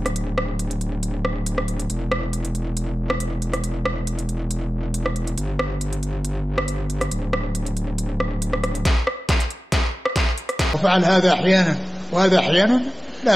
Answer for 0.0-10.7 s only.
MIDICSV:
0, 0, Header, 1, 3, 480
1, 0, Start_track
1, 0, Tempo, 434783
1, 176, Time_signature, 4, 2, 24, 8
1, 11851, End_track
2, 0, Start_track
2, 0, Title_t, "Wobble bass"
2, 0, Program_c, 0, 39
2, 0, Note_on_c, 0, 26, 90
2, 2072, Note_off_c, 0, 26, 0
2, 2095, Note_on_c, 0, 28, 83
2, 5913, Note_off_c, 0, 28, 0
2, 5936, Note_on_c, 0, 31, 88
2, 7833, Note_off_c, 0, 31, 0
2, 7854, Note_on_c, 0, 26, 86
2, 9752, Note_off_c, 0, 26, 0
2, 11851, End_track
3, 0, Start_track
3, 0, Title_t, "Drums"
3, 63, Note_on_c, 9, 37, 50
3, 63, Note_on_c, 9, 42, 53
3, 173, Note_off_c, 9, 37, 0
3, 173, Note_off_c, 9, 42, 0
3, 175, Note_on_c, 9, 42, 73
3, 286, Note_off_c, 9, 42, 0
3, 416, Note_on_c, 9, 37, 71
3, 526, Note_off_c, 9, 37, 0
3, 656, Note_on_c, 9, 42, 73
3, 766, Note_off_c, 9, 42, 0
3, 783, Note_on_c, 9, 42, 50
3, 893, Note_off_c, 9, 42, 0
3, 896, Note_on_c, 9, 42, 50
3, 1006, Note_off_c, 9, 42, 0
3, 1135, Note_on_c, 9, 42, 75
3, 1246, Note_off_c, 9, 42, 0
3, 1377, Note_on_c, 9, 37, 58
3, 1487, Note_off_c, 9, 37, 0
3, 1616, Note_on_c, 9, 42, 79
3, 1727, Note_off_c, 9, 42, 0
3, 1743, Note_on_c, 9, 37, 53
3, 1854, Note_off_c, 9, 37, 0
3, 1856, Note_on_c, 9, 42, 49
3, 1966, Note_off_c, 9, 42, 0
3, 1982, Note_on_c, 9, 42, 50
3, 2093, Note_off_c, 9, 42, 0
3, 2095, Note_on_c, 9, 42, 69
3, 2206, Note_off_c, 9, 42, 0
3, 2335, Note_on_c, 9, 37, 79
3, 2445, Note_off_c, 9, 37, 0
3, 2574, Note_on_c, 9, 42, 70
3, 2685, Note_off_c, 9, 42, 0
3, 2701, Note_on_c, 9, 42, 50
3, 2812, Note_off_c, 9, 42, 0
3, 2815, Note_on_c, 9, 42, 48
3, 2925, Note_off_c, 9, 42, 0
3, 3055, Note_on_c, 9, 42, 73
3, 3165, Note_off_c, 9, 42, 0
3, 3422, Note_on_c, 9, 37, 80
3, 3532, Note_off_c, 9, 37, 0
3, 3535, Note_on_c, 9, 42, 74
3, 3646, Note_off_c, 9, 42, 0
3, 3775, Note_on_c, 9, 42, 49
3, 3886, Note_off_c, 9, 42, 0
3, 3902, Note_on_c, 9, 37, 56
3, 3902, Note_on_c, 9, 42, 47
3, 4012, Note_off_c, 9, 37, 0
3, 4012, Note_off_c, 9, 42, 0
3, 4015, Note_on_c, 9, 42, 70
3, 4125, Note_off_c, 9, 42, 0
3, 4255, Note_on_c, 9, 37, 78
3, 4366, Note_off_c, 9, 37, 0
3, 4495, Note_on_c, 9, 42, 71
3, 4606, Note_off_c, 9, 42, 0
3, 4622, Note_on_c, 9, 42, 49
3, 4732, Note_off_c, 9, 42, 0
3, 4735, Note_on_c, 9, 42, 48
3, 4846, Note_off_c, 9, 42, 0
3, 4975, Note_on_c, 9, 42, 72
3, 5085, Note_off_c, 9, 42, 0
3, 5456, Note_on_c, 9, 42, 74
3, 5566, Note_off_c, 9, 42, 0
3, 5583, Note_on_c, 9, 37, 53
3, 5693, Note_off_c, 9, 37, 0
3, 5695, Note_on_c, 9, 42, 46
3, 5806, Note_off_c, 9, 42, 0
3, 5822, Note_on_c, 9, 42, 49
3, 5933, Note_off_c, 9, 42, 0
3, 5935, Note_on_c, 9, 42, 73
3, 6045, Note_off_c, 9, 42, 0
3, 6175, Note_on_c, 9, 37, 76
3, 6285, Note_off_c, 9, 37, 0
3, 6415, Note_on_c, 9, 42, 71
3, 6526, Note_off_c, 9, 42, 0
3, 6543, Note_on_c, 9, 42, 52
3, 6653, Note_off_c, 9, 42, 0
3, 6655, Note_on_c, 9, 42, 48
3, 6765, Note_off_c, 9, 42, 0
3, 6895, Note_on_c, 9, 42, 70
3, 7006, Note_off_c, 9, 42, 0
3, 7262, Note_on_c, 9, 37, 81
3, 7373, Note_off_c, 9, 37, 0
3, 7374, Note_on_c, 9, 42, 77
3, 7485, Note_off_c, 9, 42, 0
3, 7615, Note_on_c, 9, 42, 50
3, 7725, Note_off_c, 9, 42, 0
3, 7741, Note_on_c, 9, 37, 51
3, 7741, Note_on_c, 9, 42, 49
3, 7851, Note_off_c, 9, 37, 0
3, 7851, Note_off_c, 9, 42, 0
3, 7854, Note_on_c, 9, 42, 77
3, 7965, Note_off_c, 9, 42, 0
3, 8094, Note_on_c, 9, 37, 75
3, 8205, Note_off_c, 9, 37, 0
3, 8334, Note_on_c, 9, 42, 77
3, 8445, Note_off_c, 9, 42, 0
3, 8461, Note_on_c, 9, 42, 54
3, 8572, Note_off_c, 9, 42, 0
3, 8574, Note_on_c, 9, 42, 53
3, 8684, Note_off_c, 9, 42, 0
3, 8814, Note_on_c, 9, 42, 79
3, 8924, Note_off_c, 9, 42, 0
3, 9054, Note_on_c, 9, 37, 55
3, 9165, Note_off_c, 9, 37, 0
3, 9295, Note_on_c, 9, 42, 81
3, 9405, Note_off_c, 9, 42, 0
3, 9421, Note_on_c, 9, 37, 50
3, 9531, Note_off_c, 9, 37, 0
3, 9534, Note_on_c, 9, 37, 61
3, 9534, Note_on_c, 9, 42, 50
3, 9644, Note_off_c, 9, 37, 0
3, 9644, Note_off_c, 9, 42, 0
3, 9661, Note_on_c, 9, 42, 51
3, 9771, Note_off_c, 9, 42, 0
3, 9773, Note_on_c, 9, 38, 44
3, 9773, Note_on_c, 9, 42, 75
3, 9774, Note_on_c, 9, 36, 94
3, 9884, Note_off_c, 9, 36, 0
3, 9884, Note_off_c, 9, 38, 0
3, 9884, Note_off_c, 9, 42, 0
3, 10014, Note_on_c, 9, 37, 70
3, 10124, Note_off_c, 9, 37, 0
3, 10254, Note_on_c, 9, 36, 92
3, 10254, Note_on_c, 9, 38, 50
3, 10254, Note_on_c, 9, 42, 76
3, 10364, Note_off_c, 9, 36, 0
3, 10364, Note_off_c, 9, 38, 0
3, 10364, Note_off_c, 9, 42, 0
3, 10381, Note_on_c, 9, 42, 52
3, 10491, Note_off_c, 9, 42, 0
3, 10493, Note_on_c, 9, 42, 53
3, 10603, Note_off_c, 9, 42, 0
3, 10733, Note_on_c, 9, 38, 51
3, 10733, Note_on_c, 9, 42, 77
3, 10734, Note_on_c, 9, 36, 99
3, 10843, Note_off_c, 9, 38, 0
3, 10843, Note_off_c, 9, 42, 0
3, 10844, Note_off_c, 9, 36, 0
3, 11100, Note_on_c, 9, 37, 77
3, 11211, Note_off_c, 9, 37, 0
3, 11213, Note_on_c, 9, 36, 97
3, 11214, Note_on_c, 9, 38, 59
3, 11214, Note_on_c, 9, 42, 86
3, 11324, Note_off_c, 9, 36, 0
3, 11325, Note_off_c, 9, 38, 0
3, 11325, Note_off_c, 9, 42, 0
3, 11454, Note_on_c, 9, 42, 52
3, 11565, Note_off_c, 9, 42, 0
3, 11581, Note_on_c, 9, 37, 50
3, 11581, Note_on_c, 9, 42, 53
3, 11691, Note_off_c, 9, 37, 0
3, 11691, Note_off_c, 9, 42, 0
3, 11694, Note_on_c, 9, 36, 91
3, 11695, Note_on_c, 9, 38, 57
3, 11695, Note_on_c, 9, 42, 84
3, 11804, Note_off_c, 9, 36, 0
3, 11805, Note_off_c, 9, 38, 0
3, 11805, Note_off_c, 9, 42, 0
3, 11851, End_track
0, 0, End_of_file